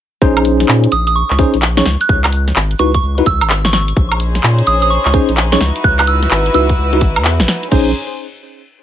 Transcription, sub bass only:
0, 0, Header, 1, 2, 480
1, 0, Start_track
1, 0, Tempo, 468750
1, 221, Time_signature, 4, 2, 24, 8
1, 9040, End_track
2, 0, Start_track
2, 0, Title_t, "Sub bass"
2, 0, Program_c, 0, 38
2, 222, Note_on_c, 0, 34, 100
2, 662, Note_off_c, 0, 34, 0
2, 703, Note_on_c, 0, 46, 107
2, 892, Note_off_c, 0, 46, 0
2, 943, Note_on_c, 0, 34, 80
2, 1264, Note_off_c, 0, 34, 0
2, 1338, Note_on_c, 0, 37, 108
2, 1486, Note_off_c, 0, 37, 0
2, 1577, Note_on_c, 0, 34, 94
2, 1862, Note_off_c, 0, 34, 0
2, 1903, Note_on_c, 0, 37, 104
2, 2012, Note_off_c, 0, 37, 0
2, 2142, Note_on_c, 0, 37, 95
2, 2582, Note_off_c, 0, 37, 0
2, 2622, Note_on_c, 0, 32, 106
2, 2811, Note_off_c, 0, 32, 0
2, 2861, Note_on_c, 0, 37, 81
2, 3051, Note_off_c, 0, 37, 0
2, 3101, Note_on_c, 0, 37, 83
2, 3291, Note_off_c, 0, 37, 0
2, 3341, Note_on_c, 0, 37, 100
2, 3495, Note_on_c, 0, 32, 99
2, 3510, Note_off_c, 0, 37, 0
2, 4021, Note_off_c, 0, 32, 0
2, 4062, Note_on_c, 0, 34, 96
2, 4502, Note_off_c, 0, 34, 0
2, 4541, Note_on_c, 0, 46, 109
2, 4731, Note_off_c, 0, 46, 0
2, 4781, Note_on_c, 0, 34, 81
2, 5103, Note_off_c, 0, 34, 0
2, 5176, Note_on_c, 0, 37, 111
2, 5325, Note_off_c, 0, 37, 0
2, 5414, Note_on_c, 0, 34, 98
2, 5700, Note_off_c, 0, 34, 0
2, 5742, Note_on_c, 0, 37, 105
2, 5851, Note_off_c, 0, 37, 0
2, 5982, Note_on_c, 0, 37, 97
2, 6422, Note_off_c, 0, 37, 0
2, 6462, Note_on_c, 0, 32, 108
2, 6652, Note_off_c, 0, 32, 0
2, 6703, Note_on_c, 0, 37, 84
2, 6892, Note_off_c, 0, 37, 0
2, 6943, Note_on_c, 0, 37, 86
2, 7182, Note_on_c, 0, 32, 96
2, 7197, Note_off_c, 0, 37, 0
2, 7338, Note_on_c, 0, 40, 80
2, 7353, Note_off_c, 0, 32, 0
2, 7578, Note_on_c, 0, 32, 104
2, 7593, Note_off_c, 0, 40, 0
2, 7637, Note_off_c, 0, 32, 0
2, 7903, Note_on_c, 0, 34, 98
2, 8125, Note_off_c, 0, 34, 0
2, 9040, End_track
0, 0, End_of_file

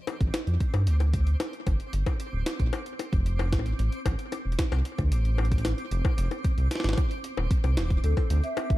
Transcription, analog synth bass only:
0, 0, Header, 1, 2, 480
1, 0, Start_track
1, 0, Key_signature, -1, "minor"
1, 0, Tempo, 530973
1, 1506, Time_signature, 4, 2, 24, 8
1, 7934, End_track
2, 0, Start_track
2, 0, Title_t, "Analog synth bass"
2, 0, Program_c, 0, 38
2, 186, Note_on_c, 0, 33, 87
2, 280, Note_off_c, 0, 33, 0
2, 426, Note_on_c, 0, 41, 85
2, 520, Note_off_c, 0, 41, 0
2, 666, Note_on_c, 0, 43, 94
2, 785, Note_on_c, 0, 38, 96
2, 799, Note_off_c, 0, 43, 0
2, 1224, Note_off_c, 0, 38, 0
2, 1506, Note_on_c, 0, 31, 97
2, 1600, Note_off_c, 0, 31, 0
2, 1746, Note_on_c, 0, 31, 100
2, 1840, Note_off_c, 0, 31, 0
2, 2106, Note_on_c, 0, 26, 85
2, 2200, Note_off_c, 0, 26, 0
2, 2346, Note_on_c, 0, 34, 87
2, 2440, Note_off_c, 0, 34, 0
2, 2826, Note_on_c, 0, 29, 86
2, 3186, Note_on_c, 0, 33, 85
2, 3200, Note_off_c, 0, 29, 0
2, 3374, Note_off_c, 0, 33, 0
2, 3426, Note_on_c, 0, 33, 100
2, 3520, Note_off_c, 0, 33, 0
2, 3666, Note_on_c, 0, 33, 103
2, 3760, Note_off_c, 0, 33, 0
2, 4026, Note_on_c, 0, 28, 86
2, 4120, Note_off_c, 0, 28, 0
2, 4265, Note_on_c, 0, 36, 87
2, 4360, Note_off_c, 0, 36, 0
2, 4506, Note_on_c, 0, 38, 94
2, 4625, Note_on_c, 0, 33, 92
2, 4639, Note_off_c, 0, 38, 0
2, 5184, Note_off_c, 0, 33, 0
2, 5346, Note_on_c, 0, 29, 101
2, 5440, Note_off_c, 0, 29, 0
2, 5585, Note_on_c, 0, 29, 103
2, 5680, Note_off_c, 0, 29, 0
2, 5946, Note_on_c, 0, 36, 87
2, 6040, Note_off_c, 0, 36, 0
2, 6186, Note_on_c, 0, 32, 84
2, 6280, Note_off_c, 0, 32, 0
2, 6666, Note_on_c, 0, 27, 86
2, 6760, Note_off_c, 0, 27, 0
2, 6906, Note_on_c, 0, 36, 88
2, 7026, Note_on_c, 0, 27, 81
2, 7040, Note_off_c, 0, 36, 0
2, 7214, Note_off_c, 0, 27, 0
2, 7266, Note_on_c, 0, 38, 95
2, 7360, Note_off_c, 0, 38, 0
2, 7506, Note_on_c, 0, 38, 99
2, 7600, Note_off_c, 0, 38, 0
2, 7866, Note_on_c, 0, 33, 83
2, 7934, Note_off_c, 0, 33, 0
2, 7934, End_track
0, 0, End_of_file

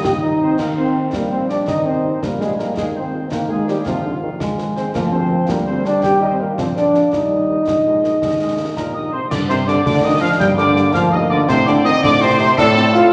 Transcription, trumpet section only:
0, 0, Header, 1, 2, 480
1, 0, Start_track
1, 0, Tempo, 363416
1, 778, Time_signature, 6, 3, 24, 8
1, 17336, End_track
2, 0, Start_track
2, 0, Title_t, "Trumpet section"
2, 0, Program_c, 0, 61
2, 0, Note_on_c, 0, 75, 116
2, 479, Note_off_c, 0, 75, 0
2, 541, Note_on_c, 0, 72, 69
2, 762, Note_off_c, 0, 72, 0
2, 777, Note_on_c, 0, 70, 52
2, 1000, Note_off_c, 0, 70, 0
2, 1012, Note_on_c, 0, 72, 53
2, 1460, Note_off_c, 0, 72, 0
2, 1495, Note_on_c, 0, 70, 47
2, 1603, Note_off_c, 0, 70, 0
2, 1735, Note_on_c, 0, 72, 51
2, 1843, Note_off_c, 0, 72, 0
2, 1967, Note_on_c, 0, 74, 58
2, 2076, Note_off_c, 0, 74, 0
2, 2209, Note_on_c, 0, 75, 66
2, 2435, Note_off_c, 0, 75, 0
2, 2452, Note_on_c, 0, 72, 55
2, 2931, Note_on_c, 0, 70, 45
2, 2933, Note_off_c, 0, 72, 0
2, 3172, Note_off_c, 0, 70, 0
2, 3172, Note_on_c, 0, 68, 54
2, 3280, Note_off_c, 0, 68, 0
2, 3411, Note_on_c, 0, 70, 54
2, 3519, Note_off_c, 0, 70, 0
2, 3651, Note_on_c, 0, 68, 59
2, 3760, Note_off_c, 0, 68, 0
2, 3894, Note_on_c, 0, 72, 56
2, 4340, Note_off_c, 0, 72, 0
2, 4373, Note_on_c, 0, 70, 51
2, 4481, Note_off_c, 0, 70, 0
2, 4608, Note_on_c, 0, 68, 59
2, 4834, Note_off_c, 0, 68, 0
2, 4853, Note_on_c, 0, 67, 59
2, 5084, Note_on_c, 0, 65, 59
2, 5093, Note_off_c, 0, 67, 0
2, 5996, Note_off_c, 0, 65, 0
2, 6289, Note_on_c, 0, 72, 61
2, 6514, Note_off_c, 0, 72, 0
2, 6527, Note_on_c, 0, 70, 63
2, 6636, Note_off_c, 0, 70, 0
2, 6758, Note_on_c, 0, 72, 58
2, 7211, Note_off_c, 0, 72, 0
2, 7246, Note_on_c, 0, 70, 57
2, 7355, Note_off_c, 0, 70, 0
2, 7489, Note_on_c, 0, 72, 58
2, 7714, Note_off_c, 0, 72, 0
2, 7721, Note_on_c, 0, 74, 66
2, 7960, Note_on_c, 0, 79, 74
2, 7967, Note_off_c, 0, 74, 0
2, 8071, Note_off_c, 0, 79, 0
2, 8200, Note_on_c, 0, 75, 55
2, 8315, Note_on_c, 0, 72, 57
2, 8318, Note_off_c, 0, 75, 0
2, 8373, Note_off_c, 0, 72, 0
2, 8442, Note_on_c, 0, 70, 51
2, 8553, Note_off_c, 0, 70, 0
2, 8680, Note_on_c, 0, 72, 50
2, 8791, Note_off_c, 0, 72, 0
2, 8923, Note_on_c, 0, 74, 55
2, 9375, Note_off_c, 0, 74, 0
2, 9411, Note_on_c, 0, 75, 56
2, 11573, Note_off_c, 0, 75, 0
2, 11578, Note_on_c, 0, 70, 62
2, 11800, Note_off_c, 0, 70, 0
2, 11810, Note_on_c, 0, 75, 64
2, 12046, Note_on_c, 0, 72, 67
2, 12052, Note_off_c, 0, 75, 0
2, 12156, Note_off_c, 0, 72, 0
2, 12282, Note_on_c, 0, 74, 86
2, 12393, Note_off_c, 0, 74, 0
2, 12529, Note_on_c, 0, 72, 90
2, 12755, Note_off_c, 0, 72, 0
2, 12767, Note_on_c, 0, 74, 97
2, 12998, Note_off_c, 0, 74, 0
2, 13014, Note_on_c, 0, 74, 88
2, 13237, Note_off_c, 0, 74, 0
2, 13260, Note_on_c, 0, 75, 97
2, 13486, Note_on_c, 0, 77, 95
2, 13497, Note_off_c, 0, 75, 0
2, 13596, Note_off_c, 0, 77, 0
2, 13727, Note_on_c, 0, 79, 96
2, 13837, Note_off_c, 0, 79, 0
2, 13964, Note_on_c, 0, 74, 86
2, 14416, Note_off_c, 0, 74, 0
2, 14440, Note_on_c, 0, 77, 84
2, 14551, Note_off_c, 0, 77, 0
2, 14685, Note_on_c, 0, 75, 90
2, 14913, Note_off_c, 0, 75, 0
2, 14925, Note_on_c, 0, 74, 102
2, 15035, Note_off_c, 0, 74, 0
2, 15161, Note_on_c, 0, 72, 109
2, 15390, Note_off_c, 0, 72, 0
2, 15407, Note_on_c, 0, 74, 104
2, 15645, Note_on_c, 0, 75, 119
2, 15651, Note_off_c, 0, 74, 0
2, 15873, Note_off_c, 0, 75, 0
2, 15889, Note_on_c, 0, 74, 108
2, 16115, Note_off_c, 0, 74, 0
2, 16134, Note_on_c, 0, 72, 108
2, 16358, Note_off_c, 0, 72, 0
2, 16372, Note_on_c, 0, 72, 113
2, 16481, Note_off_c, 0, 72, 0
2, 16610, Note_on_c, 0, 69, 127
2, 17282, Note_off_c, 0, 69, 0
2, 17336, End_track
0, 0, End_of_file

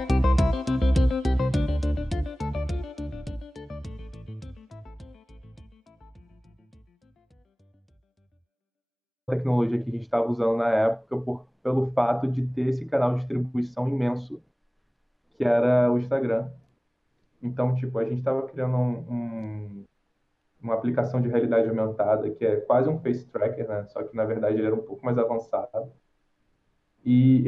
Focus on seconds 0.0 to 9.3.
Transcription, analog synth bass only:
0, 0, Header, 1, 2, 480
1, 0, Start_track
1, 0, Tempo, 576923
1, 1279, Time_signature, 4, 2, 24, 8
1, 7720, End_track
2, 0, Start_track
2, 0, Title_t, "Analog synth bass"
2, 0, Program_c, 0, 38
2, 79, Note_on_c, 0, 36, 90
2, 177, Note_off_c, 0, 36, 0
2, 199, Note_on_c, 0, 36, 84
2, 297, Note_off_c, 0, 36, 0
2, 319, Note_on_c, 0, 36, 100
2, 417, Note_off_c, 0, 36, 0
2, 558, Note_on_c, 0, 36, 91
2, 657, Note_off_c, 0, 36, 0
2, 679, Note_on_c, 0, 36, 81
2, 777, Note_off_c, 0, 36, 0
2, 799, Note_on_c, 0, 36, 101
2, 897, Note_off_c, 0, 36, 0
2, 1040, Note_on_c, 0, 36, 96
2, 1138, Note_off_c, 0, 36, 0
2, 1160, Note_on_c, 0, 36, 82
2, 1258, Note_off_c, 0, 36, 0
2, 1279, Note_on_c, 0, 38, 96
2, 1377, Note_off_c, 0, 38, 0
2, 1400, Note_on_c, 0, 38, 77
2, 1498, Note_off_c, 0, 38, 0
2, 1520, Note_on_c, 0, 38, 94
2, 1618, Note_off_c, 0, 38, 0
2, 1640, Note_on_c, 0, 26, 79
2, 1737, Note_off_c, 0, 26, 0
2, 1759, Note_on_c, 0, 38, 99
2, 1857, Note_off_c, 0, 38, 0
2, 2001, Note_on_c, 0, 38, 92
2, 2098, Note_off_c, 0, 38, 0
2, 2121, Note_on_c, 0, 38, 80
2, 2218, Note_off_c, 0, 38, 0
2, 2240, Note_on_c, 0, 38, 102
2, 2338, Note_off_c, 0, 38, 0
2, 2483, Note_on_c, 0, 38, 92
2, 2579, Note_off_c, 0, 38, 0
2, 2601, Note_on_c, 0, 26, 81
2, 2698, Note_off_c, 0, 26, 0
2, 2720, Note_on_c, 0, 33, 101
2, 2817, Note_off_c, 0, 33, 0
2, 2961, Note_on_c, 0, 38, 93
2, 3058, Note_off_c, 0, 38, 0
2, 3080, Note_on_c, 0, 38, 82
2, 3178, Note_off_c, 0, 38, 0
2, 3200, Note_on_c, 0, 33, 95
2, 3298, Note_off_c, 0, 33, 0
2, 3320, Note_on_c, 0, 33, 78
2, 3417, Note_off_c, 0, 33, 0
2, 3438, Note_on_c, 0, 33, 95
2, 3537, Note_off_c, 0, 33, 0
2, 3560, Note_on_c, 0, 45, 81
2, 3657, Note_off_c, 0, 45, 0
2, 3680, Note_on_c, 0, 31, 102
2, 3777, Note_off_c, 0, 31, 0
2, 3920, Note_on_c, 0, 33, 93
2, 4018, Note_off_c, 0, 33, 0
2, 4040, Note_on_c, 0, 33, 81
2, 4138, Note_off_c, 0, 33, 0
2, 4160, Note_on_c, 0, 33, 100
2, 4257, Note_off_c, 0, 33, 0
2, 4400, Note_on_c, 0, 33, 94
2, 4497, Note_off_c, 0, 33, 0
2, 4520, Note_on_c, 0, 33, 81
2, 4618, Note_off_c, 0, 33, 0
2, 4639, Note_on_c, 0, 33, 98
2, 4737, Note_off_c, 0, 33, 0
2, 4880, Note_on_c, 0, 33, 93
2, 4977, Note_off_c, 0, 33, 0
2, 4999, Note_on_c, 0, 33, 80
2, 5097, Note_off_c, 0, 33, 0
2, 5119, Note_on_c, 0, 33, 98
2, 5217, Note_off_c, 0, 33, 0
2, 5241, Note_on_c, 0, 33, 77
2, 5338, Note_off_c, 0, 33, 0
2, 5361, Note_on_c, 0, 33, 97
2, 5458, Note_off_c, 0, 33, 0
2, 5480, Note_on_c, 0, 45, 78
2, 5577, Note_off_c, 0, 45, 0
2, 5599, Note_on_c, 0, 33, 101
2, 5697, Note_off_c, 0, 33, 0
2, 5840, Note_on_c, 0, 33, 95
2, 5938, Note_off_c, 0, 33, 0
2, 5960, Note_on_c, 0, 33, 79
2, 6058, Note_off_c, 0, 33, 0
2, 6079, Note_on_c, 0, 31, 98
2, 6177, Note_off_c, 0, 31, 0
2, 6318, Note_on_c, 0, 43, 90
2, 6417, Note_off_c, 0, 43, 0
2, 6438, Note_on_c, 0, 43, 79
2, 6536, Note_off_c, 0, 43, 0
2, 6559, Note_on_c, 0, 31, 100
2, 6657, Note_off_c, 0, 31, 0
2, 6798, Note_on_c, 0, 31, 93
2, 6897, Note_off_c, 0, 31, 0
2, 6919, Note_on_c, 0, 29, 81
2, 7017, Note_off_c, 0, 29, 0
2, 7720, End_track
0, 0, End_of_file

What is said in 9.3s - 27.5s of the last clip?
tecnologia que a gente estava usando na época por, pelo fato de ter esse canal de distribuição imenso, que era o Instagram. Então, tipo, a gente estava criando um, um, uma aplicação de realidade aumentada, que é quase um face tracker, né? Só que, na verdade, ele era um pouco mais avançado. E